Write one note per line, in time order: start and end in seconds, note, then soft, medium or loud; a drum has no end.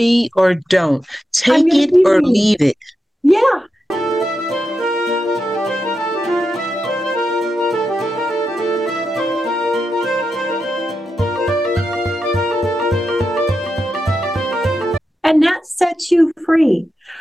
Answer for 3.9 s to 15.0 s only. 3.91 4.08 D2 medium
3.91 4.08 A2 medium
3.91 4.08 F3 medium
3.91 4.08 A3 medium
3.91 4.08 D4 medium
3.91 4.07 E4 medium
3.91 4.22 A4 loud
3.91 3.96 C6 medium
3.95 4.20 A5 medium
4.08 4.21 F3 soft
4.08 4.21 A3 soft
4.08 4.21 D4 medium
4.08 4.20 E4 medium
4.20 4.37 C3 medium
4.20 4.38 E3 medium
4.20 4.38 G3 medium
4.20 4.37 D4 medium
4.20 4.35 E4 medium
4.20 4.37 E5 loud
4.20 4.36 E6 medium
4.36 4.49 G3 soft
4.36 4.49 D4 soft
4.36 4.49 E4 medium
4.36 4.49 E5 medium
4.36 4.49 E6 medium
4.49 4.66 C3 medium
4.49 4.66 E3 medium
4.49 4.67 G3 medium
4.49 4.66 D4 medium
4.49 4.64 E4 medium
4.49 4.66 C5 medium
4.49 4.77 C6 medium
4.66 4.78 G3 soft
4.66 4.77 D4 soft
4.66 4.78 E4 medium
4.66 4.80 C5 medium
4.78 4.95 A#3 medium
4.78 4.96 D4 medium
4.78 4.95 F4 medium
4.78 5.22 A#4 loud
4.78 4.93 A#4 medium
4.78 4.84 C6 medium
4.83 5.22 A#5 medium
4.94 5.06 D4 soft
4.94 5.07 F4 soft
4.94 5.07 A#4 soft
5.07 5.24 A#3 medium
5.07 5.24 D4 medium
5.07 5.23 F4 medium
5.07 5.21 A#4 medium
5.22 5.35 D4 soft
5.22 5.36 F4 soft
5.22 5.36 A#4 medium
5.22 5.37 A#4 medium
5.22 5.40 A#5 medium
5.35 5.53 C3 medium
5.35 5.53 E3 medium
5.35 5.54 G3 medium
5.35 5.53 D4 medium
5.35 5.51 E4 medium
5.35 5.56 A5 medium
5.39 5.55 A4 medium
5.52 5.65 G3 soft
5.52 5.65 D4 soft
5.52 5.66 E4 medium
5.52 5.67 G4 medium
5.52 5.68 G5 medium
5.65 5.83 C3 medium
5.65 5.83 E3 medium
5.65 5.83 G3 medium
5.65 5.83 D4 medium
5.65 5.81 E4 medium
5.65 5.83 C5 medium
5.65 5.83 C6 medium
5.82 5.95 G3 soft
5.82 5.95 D4 medium
5.82 5.95 E4 medium
5.82 5.97 A#4 medium
5.82 5.95 A#5 medium
5.94 6.12 F3 soft
5.94 6.12 A3 medium
5.94 6.11 D4 medium
5.94 6.10 E4 medium
5.94 6.26 A5 medium
5.98 6.14 A4 medium
6.11 6.23 F3 soft
6.11 6.24 A3 soft
6.11 6.24 D4 soft
6.11 6.24 E4 soft
6.11 6.27 G4 medium
6.23 6.41 D2 medium
6.23 6.41 A2 medium
6.23 6.41 F3 medium
6.23 6.41 A3 medium
6.23 6.40 D4 medium
6.23 6.39 E4 medium
6.23 6.29 G5 medium
6.28 6.54 F4 medium
6.28 6.57 F5 medium
6.40 6.53 F3 soft
6.40 6.54 A3 soft
6.40 6.54 D4 soft
6.40 6.53 E4 soft
6.54 6.71 C3 medium
6.54 6.71 E3 medium
6.54 6.71 G3 medium
6.54 6.71 D4 medium
6.54 6.70 E4 medium
6.54 6.70 E6 medium
6.58 6.73 E5 loud
6.71 6.84 G3 soft
6.71 6.84 D4 soft
6.71 6.83 E4 medium
6.71 6.85 E6 medium
6.75 6.86 E5 medium
6.83 7.00 C3 medium
6.83 7.00 E3 medium
6.83 7.01 G3 medium
6.83 7.00 D4 medium
6.83 6.98 E4 medium
6.83 7.02 C5 medium
6.83 7.01 C6 medium
6.99 7.11 G3 soft
6.99 7.10 D4 soft
6.99 7.12 E4 medium
6.99 7.13 C6 medium
7.04 7.15 C5 medium
7.10 7.28 A#3 medium
7.10 7.29 D4 medium
7.10 7.28 F4 medium
7.10 7.27 A#4 medium
7.10 7.38 A#5 medium
7.16 7.59 A#4 medium
7.28 7.41 D4 soft
7.28 7.41 F4 soft
7.28 7.41 A#4 soft
7.41 7.58 A#3 medium
7.41 7.59 D4 medium
7.41 7.58 F4 medium
7.41 7.56 A#4 medium
7.57 7.71 D4 soft
7.57 7.71 F4 soft
7.57 7.70 A#4 soft
7.57 7.72 A#4 medium
7.57 7.70 A#5 medium
7.70 7.87 C3 medium
7.70 7.88 E3 medium
7.70 7.88 G3 medium
7.70 7.86 D4 medium
7.70 7.85 E4 medium
7.70 7.89 A4 loud
7.70 7.87 A5 medium
7.86 7.99 G3 soft
7.86 8.00 D4 soft
7.86 7.99 E4 soft
7.86 8.01 G4 medium
7.86 8.02 G5 medium
7.99 8.16 C3 medium
7.99 8.17 E3 medium
7.99 8.17 G3 medium
7.99 8.16 D4 medium
7.99 8.14 E4 medium
7.99 8.18 A4 medium
7.99 8.16 A5 medium
8.16 8.28 G3 soft
8.16 8.29 D4 medium
8.16 8.29 E4 soft
8.16 8.29 A#4 medium
8.16 8.30 A#5 medium
8.27 8.45 F3 medium
8.27 8.45 A3 soft
8.27 8.44 D4 medium
8.27 8.43 E4 medium
8.27 8.45 A4 medium
8.27 8.57 A5 medium
8.45 8.56 F3 soft
8.45 8.57 A3 soft
8.45 8.57 D4 soft
8.45 8.57 E4 soft
8.45 8.58 G4 medium
8.57 8.74 D2 medium
8.57 8.74 A2 medium
8.57 8.75 F3 medium
8.57 8.75 A3 medium
8.57 8.74 D4 medium
8.57 8.73 E4 medium
8.57 8.85 A4 medium
8.57 8.88 A5 medium
8.74 8.87 F3 soft
8.74 8.88 A3 soft
8.74 8.87 D4 medium
8.74 8.87 E4 soft
8.86 9.04 C3 medium
8.86 9.04 E3 medium
8.86 9.04 G3 medium
8.86 9.03 D4 medium
8.86 9.02 E4 medium
8.86 9.04 E5 loud
8.86 9.03 E6 medium
9.03 9.15 G3 soft
9.03 9.15 D4 soft
9.03 9.16 E4 soft
9.03 9.17 E5 medium
9.14 9.32 C3 medium
9.14 9.33 E3 medium
9.14 9.33 G3 medium
9.14 9.32 D4 medium
9.14 9.31 E4 loud
9.14 9.33 C5 medium
9.14 9.20 D6 medium
9.19 9.43 C6 medium
9.32 9.45 G3 soft
9.32 9.44 D4 medium
9.32 9.45 E4 medium
9.32 9.47 C5 medium
9.44 9.61 A#3 medium
9.44 9.62 D4 medium
9.44 9.62 F4 medium
9.44 9.88 A#4 medium
9.44 9.60 A#4 medium
9.44 9.75 A#5 medium
9.61 9.73 D4 soft
9.61 9.74 F4 soft
9.61 9.74 A#4 soft
9.73 9.91 A#3 medium
9.73 9.91 D4 medium
9.73 9.91 F4 medium
9.73 9.89 A#4 medium
9.73 9.90 C6 medium
9.90 10.02 D4 soft
9.90 10.03 F4 soft
9.90 10.03 A#4 soft
9.90 10.03 A#4 medium
9.90 10.03 A#5 medium
10.01 10.20 C3 medium
10.01 10.20 E3 medium
10.01 10.20 G3 medium
10.01 10.20 D4 medium
10.01 10.18 E4 medium
10.01 10.21 C5 loud
10.01 10.20 C6 medium
10.19 10.32 G3 soft
10.19 10.33 D4 soft
10.19 10.32 E4 soft
10.19 10.34 A#4 medium
10.19 10.32 A#5 medium
10.30 10.49 C3 medium
10.30 10.49 E3 medium
10.30 10.49 G3 medium
10.30 10.49 D4 medium
10.30 10.47 C6 medium
10.34 10.47 E4 medium
10.34 10.51 C5 medium
10.48 10.61 G3 soft
10.48 10.62 D4 soft
10.48 10.61 E4 medium
10.48 10.62 A#4 medium
10.48 10.62 A#5 medium
10.60 10.77 E3 soft
10.60 10.78 G3 medium
10.60 10.78 C4 medium
10.60 10.76 E4 medium
10.60 10.89 C5 medium
10.60 10.90 C6 medium
10.77 10.89 G3 soft
10.77 10.89 C4 soft
10.77 10.89 E4 soft
10.89 11.06 C3 medium
10.89 11.06 E3 medium
10.89 11.07 G3 medium
10.89 11.07 C4 medium
10.89 11.05 E4 medium
11.06 11.18 G3 soft
11.06 11.19 C4 soft
11.06 11.18 E4 soft
11.18 11.35 A#3 medium
11.18 11.35 D4 medium
11.18 11.35 F4 medium
11.18 11.36 A#4 medium
11.18 11.33 A#4 medium
11.18 11.23 C6 medium
11.18 bodhran medium
11.22 11.49 A#5 medium
11.28 bodhran soft
11.35 11.46 D4 soft
11.35 11.47 F4 soft
11.35 11.47 A#4 medium
11.35 11.49 C5 medium
11.35 bodhran medium
11.46 11.64 A#3 medium
11.46 11.64 D4 medium
11.46 11.64 F4 medium
11.46 11.63 A#4 medium
11.46 11.65 D5 medium
11.46 11.66 D6 medium
11.46 bodhran medium
11.64 11.75 D4 soft
11.64 11.75 F4 medium
11.64 11.76 A#4 medium
11.64 11.77 E5 medium
11.64 11.78 E6 loud
11.64 bodhran medium
11.75 11.92 A#3 medium
11.75 11.93 D4 medium
11.75 11.92 F4 medium
11.75 11.91 A#4 medium
11.75 12.23 F5 medium
11.75 11.81 G6 medium
11.75 bodhran medium
11.80 12.22 F6 medium
11.92 12.05 D4 soft
11.92 12.06 F4 soft
11.92 12.05 A#4 soft
11.92 bodhran medium
12.05 12.22 A#3 medium
12.05 12.22 D4 medium
12.05 12.22 F4 medium
12.05 12.21 A#4 medium
12.05 bodhran medium
12.22 12.33 D4 soft
12.22 12.34 F4 soft
12.22 12.34 A#4 soft
12.22 12.35 D5 medium
12.22 12.34 D6 medium
12.22 bodhran medium
12.33 12.50 A#3 medium
12.33 12.51 D4 medium
12.33 12.50 F4 medium
12.33 12.51 A#4 medium
12.33 12.49 A#4 medium
12.33 12.53 A#5 medium
12.33 bodhran medium
12.43 bodhran soft
12.50 12.62 D4 soft
12.50 12.63 F4 medium
12.50 12.61 A4 medium
12.50 12.62 A#4 medium
12.50 12.63 A5 medium
12.50 bodhran soft
12.62 12.79 A#3 medium
12.62 12.80 D4 medium
12.62 12.79 F4 medium
12.62 12.78 A4 medium
12.62 12.78 A#4 medium
12.62 12.81 A5 medium
12.62 bodhran medium
12.78 12.91 F4 medium
12.78 12.91 A#4 medium
12.78 12.91 A#5 medium
12.78 bodhran medium
12.82 12.91 D4 soft
12.91 13.08 A#3 medium
12.91 13.08 D4 medium
12.91 13.07 F4 medium
12.91 13.06 A#4 medium
12.91 13.08 C5 medium
12.91 13.21 C6 medium
12.91 bodhran medium
13.07 13.19 D4 soft
13.07 13.20 F4 soft
13.07 13.20 A#4 soft
13.07 13.20 A#4 medium
13.07 bodhran medium
13.19 13.36 A#3 medium
13.19 13.37 D4 medium
13.19 13.36 F4 medium
13.19 13.37 A4 medium
13.19 13.34 A#4 medium
13.19 13.39 A5 medium
13.19 bodhran loud
13.35 13.48 D4 soft
13.35 13.48 F4 soft
13.35 13.48 A#4 medium
13.35 13.49 D5 medium
13.35 13.48 D6 medium
13.35 bodhran medium
13.47 13.65 C3 medium
13.47 13.65 E3 medium
13.47 13.65 G3 medium
13.47 13.64 C4 medium
13.47 13.62 G4 medium
13.47 13.90 C5 medium
13.47 13.52 D6 medium
13.47 bodhran medium
13.51 13.95 C6 medium
13.64 13.76 G3 soft
13.64 13.76 C4 medium
13.64 13.77 G4 medium
13.64 bodhran medium
13.76 13.94 E3 medium
13.76 13.94 G3 medium
13.76 13.94 C4 medium
13.76 13.93 G4 medium
13.76 bodhran medium
13.93 14.05 G3 soft
13.93 14.06 C4 soft
13.93 14.06 G4 medium
13.93 14.07 D5 medium
13.93 14.06 D6 medium
13.93 bodhran medium
14.05 14.23 C3 medium
14.05 14.23 E3 medium
14.05 14.23 G3 medium
14.05 14.23 C4 medium
14.05 14.21 G4 medium
14.05 14.23 E5 medium
14.05 14.25 E6 loud
14.05 bodhran medium
14.22 14.34 G3 soft
14.22 14.35 C4 soft
14.22 14.35 G4 medium
14.22 14.35 D5 medium
14.22 14.35 D6 medium
14.22 bodhran medium
14.34 14.51 E3 medium
14.34 14.52 G3 medium
14.34 14.51 C4 medium
14.34 14.49 G4 medium
14.34 14.52 C5 medium
14.34 14.51 C6 medium
14.34 bodhran medium
14.51 14.64 G3 soft
14.51 14.63 C4 medium
14.51 14.63 G4 medium
14.51 14.64 A#4 medium
14.51 14.66 A#5 medium
14.51 bodhran medium
14.63 14.80 D2 medium
14.63 14.81 A2 medium
14.63 14.81 D3 medium
14.63 14.79 A3 medium
14.63 14.80 C4 medium
14.63 14.78 F4 medium
14.63 14.81 C5 loud
14.63 14.82 C6 medium
14.63 bodhran medium
14.73 bodhran soft
14.79 14.90 D3 soft
14.79 14.92 A3 soft
14.79 14.91 C4 soft
14.79 14.92 F4 medium
14.79 14.92 A4 medium
14.79 14.93 A5 medium
14.79 bodhran medium
14.91 14.98 D3 medium
14.91 14.98 A3 medium
14.91 14.98 C4 medium
14.91 14.98 F4 medium
14.91 14.98 D5 loud
14.91 14.98 E6 medium
14.91 bodhran medium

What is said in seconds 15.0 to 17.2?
And that sets you free